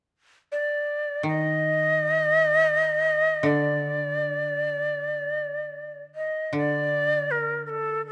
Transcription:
0.52 1.23 D5 medium
1.23 4.02 D#3 soft
1.23 3.48 D#5 medium
3.43 6.25 D3 soft
3.43 6.03 D5 medium
6.15 6.53 D#5 medium
6.53 8.12 D3 soft
6.57 7.33 D5 medium
7.31 7.63 A#4 medium
7.66 8.06 A4 medium
7.66 7.71 A#4 soft
8.07 8.12 A4 medium

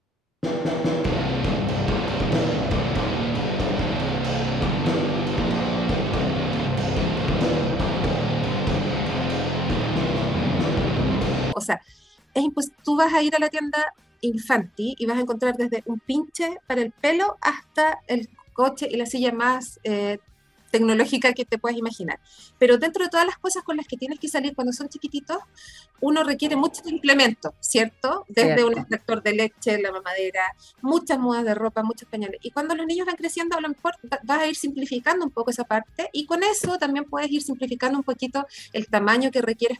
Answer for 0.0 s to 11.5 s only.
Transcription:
0.43 snare medium
0.65 snare medium
0.84 snare loud
1.04 1.42 C1 medium
1.04 1.43 C2 medium
1.04 1.44 G2 medium
1.04 1.44 C3 medium
1.04 4.59 C4 medium
1.04 4.59 G4 medium
1.04 4.59 D5 medium
1.04 kick loud
1.04 crash medium
1.44 1.56 D#1 loud
1.44 1.56 D#2 medium
1.44 1.56 A#2 loud
1.44 kick loud
1.44 crash medium
1.56 1.68 C1 medium
1.56 1.68 C2 medium
1.56 1.68 G2 medium
1.68 1.87 C1 medium
1.68 1.86 C2 medium
1.68 1.87 G2 medium
1.68 crash medium
1.88 2.18 C1 medium
1.88 2.19 C2 medium
1.88 2.20 G2 medium
1.88 2.20 C3 loud
1.88 kick loud
2.08 crash medium
2.19 2.50 D#1 loud
2.19 2.51 D#2 medium
2.19 2.51 A#2 medium
2.19 2.51 D#3 loud
2.19 kick loud
2.32 snare loud
2.32 crash loud
2.52 2.70 C1 medium
2.52 2.70 C2 medium
2.52 2.71 G2 medium
2.71 2.94 C1 medium
2.71 2.95 C2 medium
2.71 2.96 G2 medium
2.71 2.96 C3 medium
2.71 kick loud
2.71 crash medium
2.95 3.32 D#1 loud
2.95 3.34 D#2 loud
2.95 3.34 A#2 medium
2.95 3.35 D#3 medium
2.95 kick loud
2.95 crash medium
3.34 3.76 G1 loud
3.34 3.77 G2 medium
3.34 3.78 D3 loud
3.34 3.78 G3 loud
3.34 crash medium
3.60 kick loud
3.60 crash medium
3.78 4.59 C1 medium
3.78 4.60 C2 medium
3.78 4.59 G2 medium
3.78 4.61 C3 medium
3.78 kick medium
4.00 crash medium
4.24 crash medium
4.61 5.34 G1 medium
4.61 5.36 G2 medium
4.61 5.37 D3 medium
4.61 5.37 G3 loud
4.61 5.38 D4 medium
4.61 kick loud
4.61 crash medium
4.65 5.39 G3 medium
4.65 5.39 A4 medium
4.86 snare loud
4.86 crash medium
5.27 crash medium
5.37 5.86 A#1 medium
5.37 5.88 A#2 medium
5.37 5.88 F3 loud
5.37 5.88 A#3 loud
5.37 9.03 C4 medium
5.37 9.03 G4 medium
5.37 6.64 D5 medium
5.37 kick medium
5.51 crash medium
5.89 6.12 G1 medium
5.89 6.13 G2 medium
5.89 6.13 D3 medium
5.89 6.14 G3 loud
5.89 kick loud
5.89 crash medium
6.13 6.50 C1 medium
6.13 6.52 C2 medium
6.13 6.52 G2 medium
6.13 6.52 C3 medium
6.13 kick loud
6.13 crash medium
6.52 6.65 D#1 loud
6.52 6.64 D#2 medium
6.52 6.65 A#2 medium
6.52 crash medium
6.66 6.77 C1 medium
6.66 6.76 C2 medium
6.66 6.77 G2 medium
6.66 9.04 C5 medium
6.77 6.96 C1 medium
6.77 6.96 C2 medium
6.77 6.96 G2 medium
6.77 crash medium
6.96 7.26 C1 loud
6.96 7.28 C2 loud
6.96 7.28 G2 loud
6.96 7.29 C3 loud
6.96 kick loud
7.17 crash medium
7.28 7.58 D#1 loud
7.28 7.59 D#2 medium
7.28 7.59 A#2 medium
7.28 7.60 D#3 medium
7.28 kick loud
7.41 snare loud
7.41 crash medium
7.60 7.79 C1 medium
7.60 7.78 C2 medium
7.60 7.79 G2 medium
7.79 8.02 C1 medium
7.79 8.03 C2 medium
7.79 8.03 G2 medium
7.79 8.04 C3 loud
7.79 kick loud
7.79 crash medium
8.03 8.41 D#1 loud
8.03 8.42 D#2 medium
8.03 8.42 A#2 loud
8.03 8.42 D#3 medium
8.03 kick loud
8.03 crash medium
8.43 8.66 G1 medium
8.43 8.67 G2 medium
8.43 8.67 D3 loud
8.43 8.67 G3 loud
8.43 crash medium
8.66 8.85 G1 loud
8.66 8.85 G2 medium
8.66 8.87 D3 loud
8.66 kick loud
8.66 crash medium
8.86 9.06 C1 loud
8.86 9.05 C2 medium
8.86 9.05 G2 loud
9.05 9.67 F1 loud
9.05 9.68 F2 loud
9.05 9.69 C3 medium
9.05 9.69 F3 loud
9.05 9.70 F4 medium
9.05 9.69 C5 medium
9.05 9.70 G5 medium
9.05 crash medium
9.30 crash medium
9.68 9.92 D#1 loud
9.68 9.93 D#2 medium
9.68 9.93 A#2 loud
9.68 9.94 D#3 medium
9.68 11.20 C4 medium
9.68 11.20 G4 medium
9.68 11.20 D5 medium
9.68 kick medium
9.68 crash medium
9.93 10.32 C1 loud
9.93 10.32 C2 loud
9.93 10.32 G2 loud
9.93 10.33 C3 loud
9.93 snare medium
10.15 snare medium
10.32 10.44 D#1 loud
10.32 10.44 D#2 medium
10.32 10.45 A#2 loud
10.32 mid tom medium
10.45 10.57 F#1 loud
10.45 10.57 F#2 medium
10.45 10.57 C#3 loud
10.45 mid tom medium
10.57 10.76 G1 loud
10.57 10.75 G2 medium
10.57 10.76 D3 medium
10.57 snare medium
10.76 11.07 C1 medium
10.76 11.08 C2 loud
10.76 11.08 G2 loud
10.76 11.07 C3 loud
10.76 kick medium
10.97 floor tom loud
11.08 11.20 C2 medium
11.08 11.20 C3 medium
11.08 11.20 G3 loud
11.08 floor tom medium
11.21 11.53 C1 medium
11.21 11.53 C2 medium
11.21 11.53 G2 medium
11.21 11.53 C3 loud
11.21 11.53 C4 medium
11.21 11.53 G4 medium
11.21 11.53 D5 medium
11.21 kick medium
11.21 crash loud
11.21 crash medium

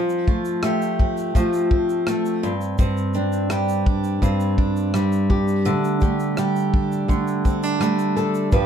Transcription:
0.00 1.34 F3 medium
0.00 2.50 F3 medium
0.00 0.28 C4 soft
0.09 shaker soft
0.27 1.35 A3 medium
0.27 2.50 F4 medium
0.27 kick medium
0.45 shaker medium
0.63 2.06 A3 medium
0.63 3.50 G4 medium
0.63 cross-stick medium
0.63 shaker medium
0.82 shaker soft
0.99 1.70 C4 medium
0.99 kick medium
1.17 shaker soft
1.35 2.50 F3 medium
1.35 2.06 A3 medium
1.35 kick medium
1.35 shaker medium
1.53 shaker soft
1.71 2.43 C4 medium
1.71 kick medium
1.89 shaker soft
2.07 2.50 A3 medium
2.07 2.43 A3 soft
2.07 cross-stick loud
2.07 shaker medium
2.25 shaker soft
2.43 2.78 G2 medium
2.43 2.78 C4 medium
2.43 shaker soft
2.61 shaker soft
2.78 4.21 G2 medium
2.78 3.13 C4 medium
2.78 kick medium
2.78 shaker medium
2.97 shaker soft
3.14 4.21 C4 medium
3.14 6.01 D4 medium
3.14 shaker soft
3.32 shaker medium
3.50 4.94 G3 medium
3.50 6.05 G4 medium
3.50 cross-stick loud
3.50 shaker medium
3.69 shaker soft
3.86 4.58 D4 medium
3.86 kick medium
4.04 shaker soft
4.22 5.73 G2 medium
4.22 4.93 C4 medium
4.22 kick medium
4.22 shaker medium
4.40 shaker soft
4.58 5.29 D4 medium
4.58 kick medium
4.76 shaker soft
4.94 6.37 G3 medium
4.94 5.65 C4 medium
4.94 cross-stick medium
4.94 shaker medium
5.12 shaker soft
5.30 6.73 D4 soft
5.30 6.01 G4 medium
5.30 kick medium
5.48 shaker soft
5.65 7.08 D3 medium
5.65 6.01 A3 medium
5.65 shaker medium
5.84 shaker soft
6.01 7.08 A3 medium
6.01 8.65 G4 medium
6.01 kick medium
6.01 shaker soft
6.20 shaker soft
6.37 7.80 G3 medium
6.37 8.53 G4 soft
6.37 cross-stick medium
6.37 shaker medium
6.56 shaker soft
6.74 7.45 D4 medium
6.74 kick medium
6.92 shaker soft
7.08 8.65 D3 medium
7.08 7.80 A3 medium
7.08 kick medium
7.08 shaker medium
7.27 shaker soft
7.45 7.63 C4 soft
7.45 kick medium
7.45 shaker soft
7.63 8.16 D4 soft
7.63 shaker soft
7.80 8.65 G3 medium
7.80 8.60 A3 medium
7.80 cross-stick medium
7.80 shaker medium
7.99 shaker soft
8.16 8.65 D4 soft
8.16 8.53 A4 medium
8.16 shaker soft
8.34 shaker soft
8.52 8.65 G2 medium
8.52 8.65 F3 medium
8.52 8.65 G4 medium
8.52 8.65 B4 medium
8.52 kick loud
8.52 shaker medium

